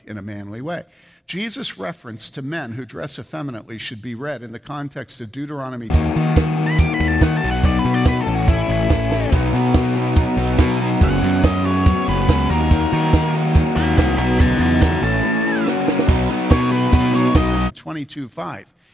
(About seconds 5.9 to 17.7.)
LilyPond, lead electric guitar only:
\new Staff \with { instrumentName = "Lead electric guitar" } { \time 4/4 \key b \major \tempo 4 = 142 r4 \tuplet 3/2 { r4 b''8 d'''8 b''8 a''8 fis''8 a''8 fis''8 } | \tuplet 3/2 { d''8 b'8 d''8 b'8 a'8 fis'8 } e'2 | r1 | fis''4 dis''8 cis''4 b'4 ais'8~ |
ais'4. r4 <dis'' b''>8 <dis'' b''>8 <dis'' b''>8 | <fis'' a''>8 <fis'' a''>8 <fis'' a''>8 a''4. r4 | r4 cis''8 b'8 b'8 cis''8 dis''4 | }